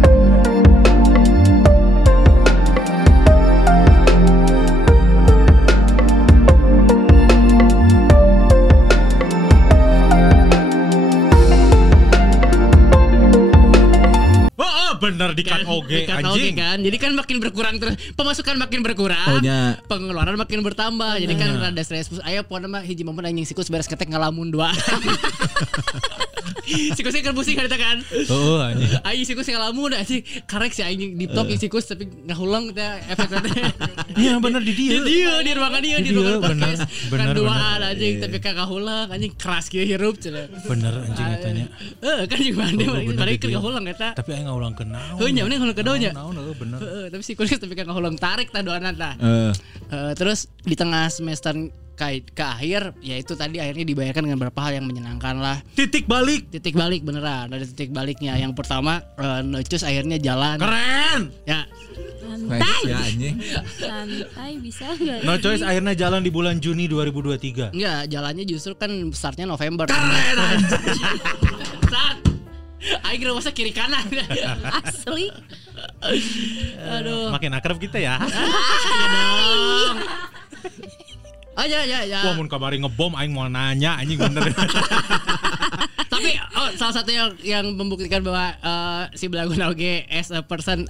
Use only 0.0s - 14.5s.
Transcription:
<<
  \new Staff \with { instrumentName = "Clean electric guitar" } { \time 4/4 \key g \minor \tempo 4 = 149 r1 | r1 | r1 | r1 |
r1 | r1 | r1 | f'8 f''8 a''4 f''4 f'4 |
a''8 f'4 a''8 f'8 f''8 a''4 | }
  \new Staff \with { instrumentName = "Synth pluck" } { \time 4/4 \key g \minor c''4 bes'2 r4 | d''4 c''2 r4 | ees''4 f''4 r2 | bes'4 a'2 r4 |
c''4 bes'2 r4 | d''4 c''2 r4 | ees''4 f''4 r2 | bes'4 a'2 r4 |
c''4 bes'2 r4 | }
  \new Staff \with { instrumentName = "Synth texture" } { \time 4/4 \key g \minor <bes f' a''>1 | <ees' a' g''>1~ | <ees' a' g''>1 | <bes f' a''>1~ |
<bes f' a''>1 | <ees' a' g''>1~ | <ees' a' g''>1 | <bes f' a''>1~ |
<bes f' a''>1 | }
  \new Staff \with { instrumentName = "Ambient pad" } { \time 4/4 \key g \minor <g bes d' f' a''>1 | <f c' ees' g'>1~ | <f c' ees' g'>1 | <g bes d' f' a''>1~ |
<g bes d' f' a''>1 | <f c' ees' g'>1~ | <f c' ees' g'>1 | <g bes d' f' a''>1~ |
<g bes d' f' a''>1 | }
  \new Staff \with { instrumentName = "808-style bass" } { \clef bass \time 4/4 \key g \minor g,,4 r8 g,,4.~ g,,16 g,16. g,,16. | f,,4 f,,8 f,,4~ f,,16 r8. f,,8 | f,,4. f,,4~ f,,16 ees,,4~ ees,,16 | g,,4 g,,8 g,,2 g,,8 |
g,,4 r8 g,,4.~ g,,16 g,16. g,,16. | f,,4 f,,8 f,,4~ f,,16 r8. f,,8 | f,,4. f,,8 r2 | g,,4 g,,8 g,,2 g,,8 |
g,,4 r8 g,,4.~ g,,16 g,16. g,,16. | }
  \new DrumStaff \with { instrumentName = "Drums" } \drummode { \time 4/4 <hh bd>4 hh8 bd8 <hh sn>8 hh16 ss16 hh8 hh8 | <hh bd>4 hh8 bd8 <hh sn>8 hh16 ss16 hh8 <hh bd>8 | <hh bd>4 hh8 bd8 <hh sn>8 hh8 hh8 hh8 | <hh bd>4 hh8 bd8 <hh sn>8 hh16 ss16 hh8 <hh bd>8 |
<hh bd>4 hh8 bd8 <hh sn>8 hh16 ss16 hh8 hh8 | <hh bd>4 hh8 bd8 <hh sn>8 hh16 ss16 hh8 <hh bd>8 | <hh bd>4 hh8 bd8 <hh sn>8 hh8 hh8 hh8 | <cymc hh bd>4 hh8 bd8 <hh sn>8 hh16 ss16 hh8 <hh bd>8 |
<hh bd>4 hh8 bd8 <hh sn>8 hh16 ss16 hh8 hh8 | }
>>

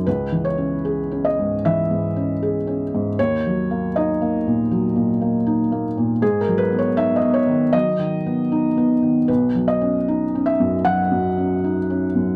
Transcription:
<<
  \new Staff \with { instrumentName = "Felt piano" } { \time 4/4 \key gis \minor \tempo 4 = 78 b'8 cis''4 dis''8 e''2 | cis''4 dis''2~ dis''8 r8 | gis'16 ais'16 b'16 cis''16 e''16 dis''16 cis''8 dis''2 | b'8 dis''4 e''8 fis''2 | }
  \new Staff \with { instrumentName = "Felt piano" } { \clef bass \time 4/4 \key gis \minor \tuplet 3/2 { cis,8 e8 cis'8 gis'8 cis'8 gis,8 e8 gis,8 cis'8 gis'8 cis'8 gis,8 } | \tuplet 3/2 { dis,8 fis8 ais8 dis'8 ais8 ais,8 fis8 ais,8 ais8 dis'8 ais8 ais,8 } | \tuplet 3/2 { gis,8 fis8 b8 dis'8 b8 dis8 fis8 dis8 b8 dis'8 b8 dis8 } | \tuplet 3/2 { b,,8 fis8 cis'8 dis'8 cis'8 fis,8 fis8 fis,8 cis'8 dis'8 cis'8 fis,8 } | }
>>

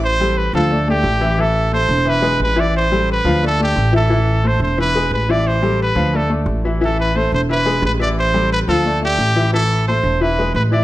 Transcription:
<<
  \new Staff \with { instrumentName = "Trumpet" } { \time 4/4 \key a \minor \tempo 4 = 177 c''4 b'8 a'4 g'4. | a'4 c''4 b'4 b'8 d''8 | c''4 b'4 a'8 g'4 a'8~ | a'4 c''8 c''8 b'4 b'8 d''8 |
c''4 b'4 a'8 r4. | a'8 b'8 c''8 c''8 b'4 b'8 d''8 | c''4 b'8 a'4 g'4. | a'4 c''4 b'4 b'8 d''8 | }
  \new Staff \with { instrumentName = "Grand piano" } { \time 4/4 \key a \minor r8 <g g' a'>4 <f f' f''>8 <a a' d''>8 <a a' d''>4 <e e' e''>8 | <e e' e''>4 <a a' c''>4 <e e' e''>8 <gis gis' b'>4 <e e' e''>8~ | <e e' e''>8 <g g' a'>4 <f f' f''>8 <a a' d''>8 <a a' d''>4 <e e' e''>8 | <e e' e''>4 <a a' c''>4 <e e' e''>8 <gis gis' b'>4 <e e' e''>8~ |
<e e' e''>8 <g g' a'>4 <f f' f''>8 <a a' d''>8 <a a' d''>4 <e e' e''>8 | <e e' e''>4 <a a' c''>4 <e e' e''>8 <gis gis' b'>4 <e e' e''>8~ | <e e' e''>8 <g g' a'>4 <f f' f''>8 <a a' d''>8 <a a' d''>4 <e e' e''>8 | <e e' e''>4 <a a' c''>4 <e e' e''>8 <gis gis' b'>4 <e e' e''>8 | }
  \new Staff \with { instrumentName = "Upright bass" } { \clef bass \time 4/4 \key a \minor a,,4. d,4. a,,4~ | a,,4. e,,4. a,,4~ | a,,4. d,4. a,,4~ | a,,4. e,,4. a,,4~ |
a,,4. d,4. a,,4~ | a,,4. e,,4. a,,4~ | a,,4. d,4. a,,4~ | a,,4. e,,4. a,,4 | }
>>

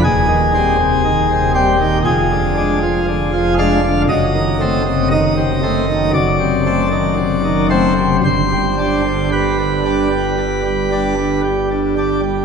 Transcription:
<<
  \new Staff \with { instrumentName = "Pipe organ" } { \time 4/4 \key g \phrygian \tempo 4 = 58 aes'4. g'8 aes'4. f''8 | dis''4 dis''4 d''4. c''8 | c''4 b'2 r4 | }
  \new Staff \with { instrumentName = "Pipe organ" } { \clef bass \time 4/4 \key g \phrygian << { ees,16 ees16 <g c'>16 c16 ees16 c16 <g c'>16 ees16 f,16 d16 <aes d'>16 f16 d16 f16 <aes d'>16 d16 | fis,16 dis16 <a c'>16 c16 dis16 c16 <a c'>16 dis16 fis,16 c16 <a c'>16 dis16 c16 dis16 <a c'>16 c16 | g,16 g16 <g d'>16 d16 g16 d16 <g d'>16 g16 d16 g16 <g d'>16 d16 g16 d16 <g d'>16 g16 | } \\ { ees,,2 f,,2 | fis,,2 fis,,2 | g,,1 | } >> }
>>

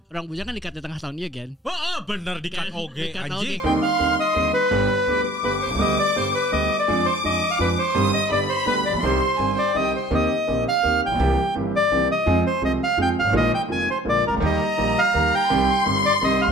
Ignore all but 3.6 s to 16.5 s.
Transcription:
<<
  \new Staff \with { instrumentName = "Violin section" } { \time 3/4 \key c \minor \tempo 4 = 168 c'''2. | b''4 d'''2~ | d'''2. | d'''2. |
ees'''4 b''2 | c'''4 aes''8 g''8 g''4 | \key ees \major r2. | r2. |
r2. | r2. | bes''2. | c'''2. | }
  \new Staff \with { instrumentName = "Bandoneon" } { \time 3/4 \key c \minor g''8 f''4 ees''4 b'8~ | b'4. r8 b'8 c''8 | ees''8 d''8 c''8 b'8 ees''8. d''16~ | d''8 c''8 ees''8. f''16 b'8 c''8~ |
c''8 ees''8 d''8 c''8 b'8 d''8 | c''4. d''8 ees''8 c''8 | \key ees \major ees''4. f''4 g''8~ | g''4 r8 d''4 ees''8~ |
ees''8 c''8 ees''8 f''8 g''8 f''8 | ees''8 g''8 aes''8 c''8 d''8 bes'8 | ees''4. f''4 g''8~ | g''4 r8 d''8 ees''8 f''8 | }
  \new Staff \with { instrumentName = "Grand piano" } { \clef bass \time 3/4 \key c \minor <ees, d ees g c' ees'>8 r8 <ees, d ees g c' ees'>8 r8 <ees, d ees g c' ees'>8 r8 | <g,, g, d g b g'>8 r8 <d, d g b g'>8 r8 <g,, g, d g b g'>8 r32 b,,32 c,32 des,32 | <d, d g b g'>8 r8 <g,, g, d g b g'>8 r8 <d, d g b g'>8 r8 | <f, f aes d' aes'>8 r8 <f, f aes d' aes'>8 r8 <f, f aes d' aes'>8 r8 |
<g,, g, ees g c' g'>8 r8 <g,, g, d g b g'>8 r8 <d, d g b g'>8 r32 a,,32 bes,,32 b,,32 | <c, c ees g c' g'>8 r8 <g,, g, ees g c' g'>8 r8 <c, c ees g c' g'>8 r8 | \key ees \major <ees, ees bes c' g'>8 r8 <bes,, bes, ees bes c' g'>8 r8 <ees, ees bes c' g'>8 r32 a,,32 bes,,32 ces,32 | <c, c e bes c' g'>8 r8 <g,, g, e bes c' g'>8 r8 <c, c e bes c' g'>8 r8 |
<f, f aes c' aes'>8 r8 <c, c f aes c' aes'>8 r8 <f, f aes c' aes'>8 r32 g,,32 aes,,32 a,,32 | <bes,, bes, ees aes bes f'>8 r8 <f,, f, ees aes bes f'>8 r8 <bes,, bes, d aes bes f'>8 r32 c,32 des,32 d,32 | <ees, ees g bes g'>8 r8 <bes,, bes, ees g bes g'>8 r8 <ees, ees g bes g'>8 r8 | <c, c ees g c' g'>8 r8 <g,, g, ees g c' g'>8 r8 <c, c ees g c' g'>8 r32 d,32 r16 | }
  \new Staff \with { instrumentName = "Upright bass" } { \clef bass \time 3/4 \key c \minor ees,16. r8 r32 ees,16. r8 r32 ees,16. r8 r32 | g,,16. r8 r32 d,16. r8 r32 g,,16. r16 b,,32 c,32 des,32 | d,16. r8 r32 g,,16. r8 r32 d,16. r8 r32 | f,16. r8 r32 f,16. r8 r32 f,16. r8 r32 |
g,,16. r8 r32 g,,16. r8 r32 d,16. r16 a,,32 bes,,32 b,,32 | c,16. r8 r32 g,,16. r8 r32 c,16. r8 r32 | \key ees \major ees,16. r8 r32 bes,,16. r8 r32 ees,16. r16 a,,32 bes,,32 ces,32 | c,16. r8 r32 g,,16. r8 r32 c,16. r8 r32 |
f,16. r8 r32 c,16. r8 r32 f,16. r16 g,,32 aes,,32 a,,32 | bes,,16. r8 r32 f,,16. r8 r32 bes,,16. r16 c,32 des,32 d,32 | ees,16. r8 r32 bes,,16. r8 r32 ees,16. r8 r32 | c,16. r8 r32 g,,16. r8 r32 c,16. r16 d,32 ees,32 r32 | }
>>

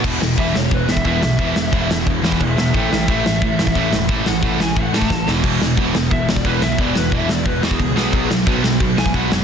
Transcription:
<<
  \new Staff \with { instrumentName = "Lead electric guitar" } { \time 4/4 \key a \lydian \tempo 4 = 178 r4 e''8 cis''8 b'8 e''8 e''4~ | e''2 r4 <gis' e''>8 <gis' e''>8 | <e'' g''>8 <e'' g''>8 e''2. | r8 fis''4 gis''8 fis''8 a''4 r8 |
r2 e''8 d''8 b'8 e''8 | d''8 b'8 e''8 d''8 b'8 gis'4.~ | gis'8 r2 gis''8 fis''8 gis''8 | }
  \new Staff \with { instrumentName = "Distorted electric guitar" } { \clef bass \time 4/4 \key a \lydian <e, b, e>8 <e, b,>8 <e, b, e>8 <e, b,>8 <e, b,>8 <e, b,>8 <e, b, e>8 <e, b,>8 | <e, b, e>8 <e, b,>8 <e, b, e>8 <e, b,>8 <e, b,>8 <e, b, e>8 <e, b,>8 <e, b,>8 | <a, e a>8 <a, e>8 <a, e a>8 <a, e>8 <a, e>8 <a, e>8 <a, e a>8 <a, e>8 | <a, e a>8 <a, e>8 <a, e a>8 <a, e>8 <a, e>8 <a, e a>8 <a, e>8 <e, b, e>8 |
<e, b, e>8 <e, b,>8 <e, b, e>8 <e, b,>8 <e, b,>8 <e, b,>8 <e, b, e>8 <e, b,>8 | <e, b, e>8 <e, b,>8 <e, b, e>8 <e, b,>8 <e, b,>8 <e, b, e>8 <e, b,>8 <b, fis b>8 | <b, fis b>8 <b, fis>8 <b, fis b>8 <b, fis>8 <b, fis>8 <b, fis>8 <b, fis b>8 <b, fis>8 | }
  \new Staff \with { instrumentName = "Overdriven electric guitar" } { \clef bass \time 4/4 \key a \lydian <e, b, e>8 <e, b,>8 <e, b, e>8 <e, b,>8 <e, b,>8 <e, b,>8 <e, b, e>8 <e, b,>8 | <e, b, e>8 <e, b,>8 <e, b, e>8 <e, b,>8 <e, b,>8 <e, b, e>8 <e, b,>8 <e, b,>8 | <a, e a>8 <a, e>8 <a, e a>8 <a, e>8 <a, e>8 <a, e>8 <a, e a>8 <a, e>8 | <a, e a>8 <a, e>8 <a, e a>8 <a, e>8 <a, e>8 <a, e a>8 <a, e>8 <e, b, e>8 |
<e, b, e>8 <e, b,>8 <e, b, e>8 <e, b,>8 <e, b,>8 <e, b,>8 <e, b, e>8 <e, b,>8 | <e, b, e>8 <e, b,>8 <e, b, e>8 <e, b,>8 <e, b,>8 <e, b, e>8 <e, b,>8 <b, fis b>8 | <b, fis b>8 <b, fis>8 <b, fis b>8 <b, fis>8 <b, fis>8 <b, fis>8 <b, fis b>8 <b, fis>8 | }
  \new Staff \with { instrumentName = "Overdriven electric guitar" } { \clef bass \time 4/4 \key a \lydian <e, b, e>2 <e, b, e>2 | <e, b, e>2 <e, b, e>2 | <a, e a>2 <a, e a>2 | <a, e a>2 <a, e a>4. <e, b, e>8~ |
<e, b, e>4. <e, b, e>2 <e, b, e>8~ | <e, b, e>4. <e, b, e>2 <b, fis b>8~ | <b, fis b>4. <b, fis b>2 <b, fis b>8 | }
  \new Staff \with { instrumentName = "Picked electric bass" } { \clef bass \time 4/4 \key a \lydian e,,8 e,,8 e,,8 e,,8 e,,8 e,,8 e,,8 b,,8 | e,,8 e,,8 e,,4 e,,8 e,8 e,,8 e,,8 | a,,8 a,,8 a,,8 a,,8 a,,8 a,,8 a,,8 e,,8 | a,,8 a,,8 a,,4 a,,8 a,8 a,,8 e,,8 |
e,,8 e,,8 e,,8 e,,8 e,,8 e,,8 e,,8 b,,8 | e,,8 e,,8 e,,4 e,,8 e,8 cis,8 b,,8 | b,,8 b,,8 b,,8 b,,8 b,,8 b,,8 b,,8 fis,,8 | }
  \new DrumStaff \with { instrumentName = "Drums" } \drummode { \time 4/4 <cymc bd>8 sn8 <cymc bd>8 sn8 <cymc bd>8 sn16 bd16 <cymc bd>8 sn8 | <cymc bd>8 sn8 <cymc bd>8 sn8 <cymc bd>8 sn16 bd16 <cymc bd>8 sn8 | <cymc bd>8 sn8 <cymc bd>8 sn8 <cymc bd>8 sn16 bd16 <cymc bd>8 sn8 | <cymc bd>8 sn8 <cymc bd>8 sn8 <cymc bd>8 sn16 bd16 <bd sn>8 sn8 |
<cymc bd>8 sn8 <cymc bd>8 sn8 <cymc bd>8 sn16 bd16 <cymc bd>8 sn8 | <cymc bd>8 sn8 <cymc bd>8 sn8 <cymc bd>8 sn16 bd16 <cymc bd>8 sn8 | <cymc bd>8 sn8 <cymc bd>8 sn8 <cymc bd>8 sn16 bd16 <cymc bd>8 sn8 | }
>>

